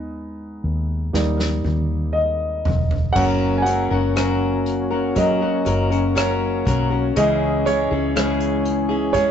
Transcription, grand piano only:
Already playing: G#3 B3 D#4 D#5
1.13 G3 A#3 D#4
2.13 D#5
3.13 F#3 A#3 C#4 F#5
3.58 G#5
3.62 F#5
5.17 F#3 A#3 C#4 D#5
6.17 C#5
7.16 E3 G#3 C#4 D#5
7.66 C#5
9.13 C#5

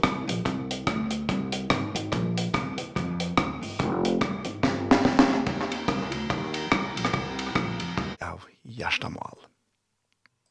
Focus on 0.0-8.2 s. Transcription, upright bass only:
0.04 C2
0.28 A#1
0.46 C2
0.87 D2
1.29 C2
1.71 G#1
1.95 G#1
2.12 A#1
2.54 C2
2.78 D#2
2.96 F2
3.38 D2
3.61 G1
3.80 F1
4.21 C2
4.45 G#1
4.63 G1
5.05 F1
5.29 D2
5.46 D#2
5.88 C2
6.13 D2
6.30 D#2
6.72 C2
6.96 A#1
7.14 C2
7.56 A#1
7.80 F2
7.97 D#2

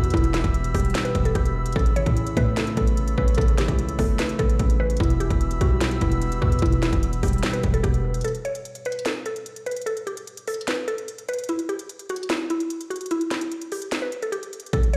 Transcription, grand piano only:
Already playing: B2 E3 G3 B3 B4
0.14 B2
0.34 E3
0.54 B2
0.75 G3
0.95 B2
1.15 B3
1.35 B2
1.56 B4
1.76 C#3
1.96 E3
2.17 C#3
2.37 A3
2.57 C#3
2.77 B3
2.98 C#3
3.18 C#4
3.38 C#3
3.58 E3
3.79 C#3
3.99 A3
4.19 C#3
4.39 B3
4.60 C#3
4.80 C#4
5.00 B2
5.20 E3
5.41 B2
5.61 G3
5.81 B2
6.01 B3
6.22 B2
6.42 B4
6.62 B2
6.83 E3
7.03 B2
7.23 G3
7.43 B2
7.64 B3
7.84 B2
8.04 B4

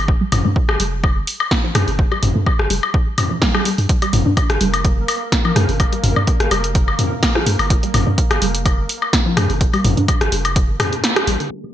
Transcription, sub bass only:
Already playing: G1
0.32 G1
0.45 G2
0.69 G1
0.80 F1
1.16 G1
1.75 G2
1.88 G1
2.23 G1
2.36 G2
2.59 G1
2.70 F1
3.78 G2
4.13 G1
4.26 G2
4.50 G1
4.61 F1
4.97 G1
5.56 G2
5.69 G1
6.04 G1
6.16 G2
6.40 G1
6.51 F1
6.88 G1
7.47 G2
7.59 G1
7.94 G1
8.07 G2
8.31 G1
8.42 F1
8.78 G1
9.37 G2
9.50 G1
9.85 G1
9.97 G2
10.21 G1
10.32 F1
10.69 G1
11.27 A1

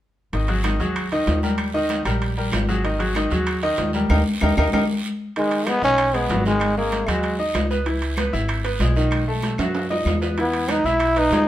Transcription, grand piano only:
0.33 D#3 D#4 D#5
0.49 F#3 F#4 G#4
0.64 D#3 D#4 D#5
0.80 F#3 F#4 G#4
1.12 D#3 D#4 D#5
1.43 G3 G4 A#4
1.74 D#3 D#4 D#5
2.05 G3 G4 A#4
2.37 G3 G4 A#4
2.69 F#3 F#4 G#4
2.84 D#3 D#4 D#5
2.99 F#3 F#4 G#4
3.16 D#3 D#4 D#5
3.32 F#3 F#4 G#4
3.63 D#3 D#4 D#5
3.94 G3 G4 A#4
4.11 D#4 G4 A#4
4.43 D#4 G4 A#4
4.58 D#4 G4 A#4
4.73 D#4 G4 A#4
5.37 D#3 D#4
5.67 G#3 G#4
5.83 D#4 D#5
6.14 G#3 G#4
6.30 F#3 F#4
6.46 D#3 D#4
6.78 G#3 G#4
7.08 F#3 F#4
7.39 D#4 D#5
7.70 B3 B4
7.86 E3 E4
8.18 B3 B4
8.33 E4 E5
8.64 B3 B4
8.80 G#3 G#4
8.96 D#3 D#4
9.28 A3 A4
9.60 F#3 F#4
9.90 D#4 D#5
10.22 B3 B4
10.38 E3 E4
10.69 B3 B4
10.85 E4 E5
11.17 B3 B4
11.33 G#3 G#4

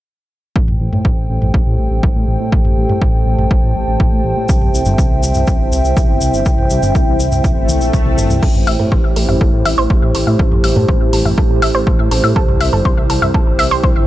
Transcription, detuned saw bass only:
0.56 A1
0.68 A1
0.80 A1
0.93 A2
1.05 A1
1.17 A1
1.29 A1
1.42 A1
1.54 A1
1.66 A2
1.79 A1
1.91 A1
2.03 A1
2.16 A2
2.28 A1
2.40 A2
2.52 A1
2.65 A1
2.77 A1
2.89 A2
3.02 A1
3.14 A1
3.26 A1
3.39 A1
3.51 A1
3.63 A2
3.75 A1
3.88 A1
4.00 A1
4.12 A2
4.25 A1
4.37 A2
4.49 C2
4.62 C2
4.74 C2
4.86 G1
4.98 C2
5.11 C2
5.23 C2
5.35 C2
5.47 C2
5.60 G1
5.72 C2
5.84 C2
5.97 C2
6.09 G1
6.21 C2
6.34 G1
6.46 C2
6.58 C2
6.70 C2
6.83 G1
6.95 C2
7.07 C2
7.20 C2
7.32 C2
7.44 C2
7.57 G1
7.69 C2
7.81 A#1
7.93 C2
8.06 C2
8.18 G1
8.30 C2
8.43 A1
8.55 A1
8.67 A1
8.80 A2
8.92 A1
9.04 A1
9.16 A1
9.29 A1
9.41 A1
9.53 A2
9.66 A1
9.78 A1
9.90 A1
10.03 A2
10.15 A1
10.27 A2
10.39 A1
10.52 A1
10.64 A1
10.76 A2
10.88 A1
11.01 A1
11.13 A1
11.25 A1
11.38 A1
11.50 A2
11.62 A1
11.75 A1
11.87 A1
11.99 A2
12.11 A1
12.24 A2
12.36 C2
12.48 C2
12.61 C2
12.73 G1
12.85 C2
12.98 C2
13.10 C2
13.22 C2
13.34 C2
13.47 G1
13.59 C2
13.71 C2
13.84 C2
13.96 G1

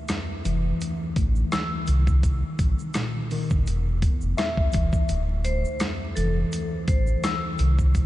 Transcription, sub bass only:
0.46 F1
1.17 A1
1.88 C2
2.59 A1
3.51 G1
3.67 E1
4.22 F1
4.75 E1
5.10 D1
6.17 F1
6.88 A1
7.60 C2

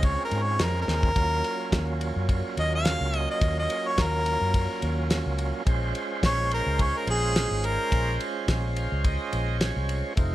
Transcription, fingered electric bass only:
Already playing: C#2
0.32 G#2
0.60 F2
0.88 D#2
1.16 D#2
1.72 D#2
2.16 F#2
2.57 D#2
3.01 C#2
3.42 D#2
3.98 D#2
4.41 F#2
4.83 D#2
5.26 C#2
5.67 A#1
6.23 A#1
6.66 C#2
7.07 A#1
7.51 G#1
7.92 A#1
8.48 A#1
8.92 C#2
9.33 A#1
9.76 C2
10.17 F1

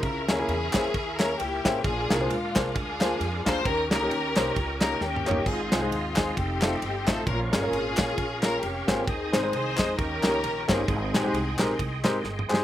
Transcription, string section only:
0.03 E4 A#4
0.30 E4 G#4
1.19 A#4
1.39 A#3 E4 G4
1.83 D4 F4 G#4
2.29 G#3 D4 F4
2.74 D4 F4 G#4
3.46 C5
3.65 C#4 G4 A#4
3.91 C#4 G4 A#4
4.81 A#4
5.01 A#3 C#4 G4
5.47 C4 F4 G#4
5.92 C4 F4
6.37 C4 D#4 G4
7.07 A4
7.27 C#4 F4 A#4
7.52 C#4 F4 G#4
8.43 A#4
8.63 C#4 G4
9.08 C4 D#4 G#4
9.54 D#4 G#4 C5
9.98 C#4 G4 A#4
10.70 C4 D#4 G#4

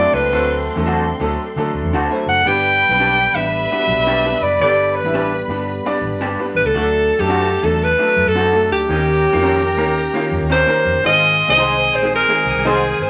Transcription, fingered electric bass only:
0.13 C#2
0.31 D2
0.76 E2
1.20 D2
1.56 D3
1.73 D2
1.82 E2
1.92 D2
2.26 F#1
2.45 G1
2.89 B1
3.33 A1
3.87 B1
3.96 B1
4.41 F#1
4.60 G1
5.04 A1
5.47 G1
6.01 A1
6.12 G1
6.55 A1
6.65 C#2
6.74 D2
7.19 F#2
7.63 E2
8.16 F#2
8.26 F#2
8.70 D2
8.89 D#2
9.34 F2
9.77 D#2
10.31 F2
10.41 D#2
10.85 F2
10.95 G1
11.04 G#1
11.48 C2
11.92 A#1
12.45 C2
12.55 C2
12.99 G1

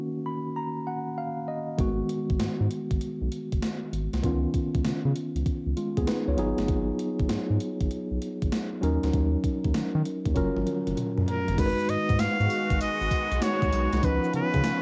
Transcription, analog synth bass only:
1.79 G#1
2.30 G#1
2.40 G#2
2.60 G#2
2.91 G#1
3.22 B1
3.52 F#1
3.93 G#1
4.13 C2
4.24 C#2
4.75 C#2
4.85 C#3
5.05 C#3
5.36 C#2
5.66 C#2
5.97 D#2
6.28 C#2
6.38 G#1
6.58 G1
6.68 G#1
7.20 G#1
7.30 G#2
7.50 G#2
7.81 G#1
8.11 B1
8.42 G#1
8.83 D#2
9.03 D2
9.13 D#2
9.65 D#2
9.75 D#3
9.95 D#3
10.26 D#2
10.36 F#1
10.56 G#1
10.87 F#1
11.18 F#2
11.49 G1
11.58 G#1
11.89 G#2
12.09 G#2
12.20 G#2
12.40 G#2
12.70 G#1
12.81 G#1
13.01 G#1
13.32 B1
13.62 D#2
13.73 B1
13.93 C2
14.03 C#2
14.34 C#3
14.54 C#3
14.65 C#3

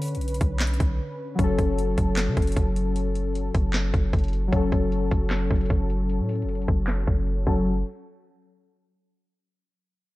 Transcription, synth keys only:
Already playing: D3 C#4 B4
1.35 F#3
1.39 C#4
1.43 A4
4.48 F#3
4.52 C#4
4.56 A4
7.47 F#3 C#4 A4

